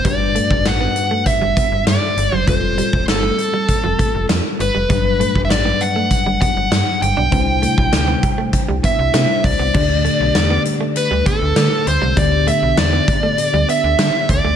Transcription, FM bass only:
X:1
M:4/4
L:1/16
Q:1/4=99
K:G
V:1 name="FM bass" clef=bass
G,,,3 F,,, A,,,2 z3 G,,, z G,,, G,, z G,,, F,,, | =F,,,3 E,,, G,,,2 z3 F,,, z F,,, =F,, z G,,, F,,, | G,,,3 F,,, A,,,2 z3 G,,, z G,,, G,, z G,,, B,,, | C,,3 B,,, D,,2 z3 C,, z C,, C, z C,, C,, |
D,,3 B,,, E,,2 z3 D,, z D,, D, z D,, C,, | D,,3 B,,, E,,2 z3 D,, z D,, D, z D,, D,, |]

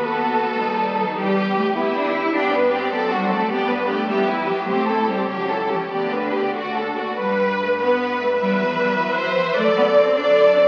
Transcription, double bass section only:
X:1
M:6/8
L:1/8
Q:3/8=102
K:Em
V:1 name="Double bass section" clef=bass
^D,,6 | E,,6 | [K:G] G,,3 F,,3 | G,,3 E,,3 |
C,,3 ^C,,3 | D,,3 D,,3 | G,,6 | E,,6 |
F,,6 |]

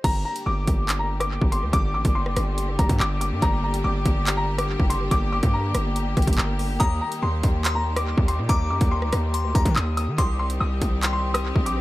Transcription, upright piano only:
X:1
M:4/4
L:1/16
Q:1/4=142
K:Gm
V:1 name="Upright piano"
b2 b2 d'4- d' b2 d'3 c'2 | d'2 d'2 c'6 b2 d'2 d'2 | b2 b2 d'4- d' b2 d'3 c'2 | d'2 d'2 b12 |
b2 b2 c'4- c' b2 d'3 c'2 | d'2 d'2 c'6 b2 e'2 e'2 | c'2 c'2 e'4- e' c'2 e'3 d'2 |]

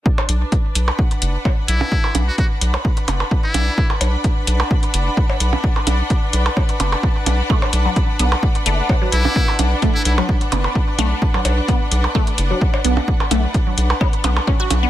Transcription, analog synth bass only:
X:1
M:4/4
L:1/8
Q:"Swing 16ths" 1/4=129
K:Bm
V:1 name="Analog synth bass" clef=bass
z B,,, z B,,, z F,,, z B,,, | z B,,, z B,,, z F,,, z B,,, | z B,,, z B,,, z F,,, z B,,, | z B,,, z B,,, z F,,, z B,,, |
z B,,, z B,,, z F,,, z B,,, | z B,,, z B,,, z F,,, z B,,, | z B,,, z B,,, z F,,, z B,,, | z B,,, z B,,, z B,,, z B,,, |]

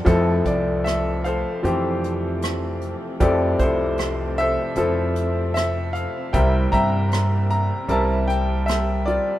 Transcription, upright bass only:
X:1
M:4/4
L:1/8
Q:1/4=77
K:F
V:1 name="Upright bass" clef=bass
F,, C,,3 F,,4 | F,, C,,3 F,,4 | C,, G,,3 C,,4 |]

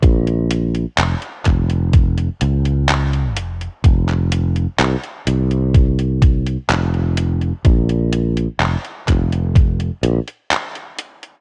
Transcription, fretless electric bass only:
X:1
M:4/4
L:1/8
Q:1/4=63
K:Bblyd
V:1 name="Fretless electric bass" clef=bass
B,,,2 F,,, F,,,2 _D,,2 F,,, | F,,,2 C,, C,,3 F,,,2 | B,,,2 F,,, F,,,2 B,,, z2 |]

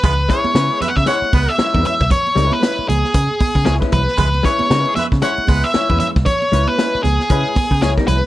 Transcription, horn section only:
X:1
M:4/4
L:1/16
Q:"Swing 16ths" 1/4=116
K:C#m
V:1 name="Horn section"
[G,EB] z [E,CG] z2 [E,CG] [G,EB] z [G,Ec] z [G,EB]2 z4 | z16 | [G,EB] z [E,CG] z2 [E,CG] [G,EB] z [G,Ec] z [G,EB]2 z4 | z16 |]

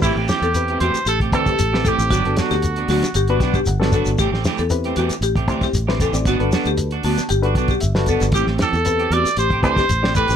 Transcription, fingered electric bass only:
X:1
M:4/4
L:1/16
Q:1/4=116
K:Ador
V:1 name="Fingered electric bass" clef=bass
A,,, A,,, z E,,3 E,, z A,,,2 D,,2 A,,,3 A,,, | G,,, G,,, z D,,3 D,, z G,,,2 B,,,2 G,,,3 G,,, | A,,, A,,, z E,,3 E,, z A,,,2 D,,2 A,,,3 A,,, | G,,, G,,, z D,,3 D,, z G,,,2 B,,,2 G,,,3 G,,, |
A,,, A,,, z E,,3 E,, z A,,,2 D,,2 A,,,3 A,,, |]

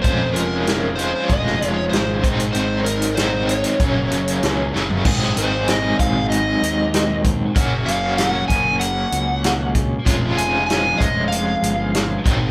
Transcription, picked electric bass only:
X:1
M:4/4
L:1/8
Q:1/4=96
K:Abmix
V:1 name="Picked electric bass" clef=bass
F,,,4 F,,, F,,, A,,, A,,, | A,,,4 G,,, G,,, D,, G,,, | A,,, A,,,2 A,,,2 E,,3 | G,,, G,,,2 G,,,2 D,,3 |
F,,, F,,,2 F,,,2 =G,,,2 A,,, |]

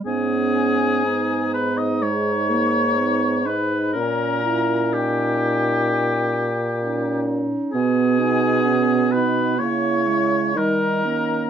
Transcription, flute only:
X:1
M:4/4
L:1/16
Q:1/4=62
K:G#m
V:1 name="Flute"
g6 b d' c'6 b2 | a4 =g8- g2 z2 | g6 b2 c'4 a4 |]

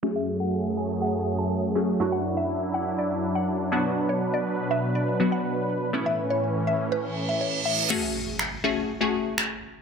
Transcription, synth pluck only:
X:1
M:4/4
L:1/16
Q:1/4=122
K:F#m
V:1 name="Synth pluck"
z e z f2 z g z f z2 a2 z3 | z f z e2 z f z d z2 f z4 | z c z d2 z e z d z2 f2 z3 | z e z c2 z e z B z2 e c z e z |
z16 |]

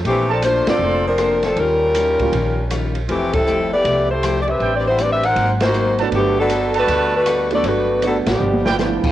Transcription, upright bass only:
X:1
M:4/4
L:1/8
Q:"Swing" 1/4=158
K:G
V:1 name="Upright bass" clef=bass
_B,,,3 z =F,,,4 | _E,,3 _D,, _B,,,4 | =F,,,4 C,,4 | A,,,4 _A,,,4 |
G,,,4 D,,4 | G,,,3 _A,,, G,,,3 z |]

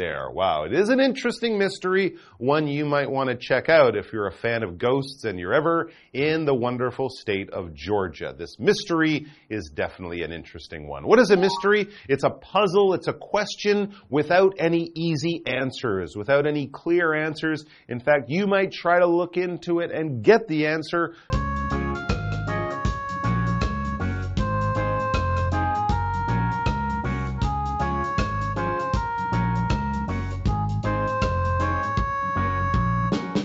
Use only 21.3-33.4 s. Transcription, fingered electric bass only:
X:1
M:4/4
L:1/16
Q:"Swing 16ths" 1/4=79
K:Gblyd
V:1 name="Fingered electric bass" clef=bass
D,,2 D,, z A,,,3 z3 B,,,2 D,,2 G,,,2 | A,,,2 A,,, z F,,,3 z G,,,2 B,,, z D,,2 C,,2 | D,,2 D,, z A,,,3 z3 B,,,2 D,,2 G,,,2 | A,,,2 A,,, z F,,,3 z3 G,,,2 B,,,2 z2 |]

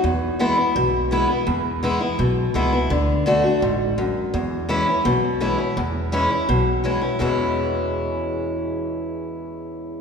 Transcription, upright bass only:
X:1
M:4/4
L:1/8
Q:1/4=168
K:E
V:1 name="Upright bass" clef=bass
E,,4 B,,,4 | E,,4 B,,,2 C,,2 | =D,,4 A,,,4 | E,,4 B,,,4 |
E,,4 B,,,4 | E,,8- | E,,8 |]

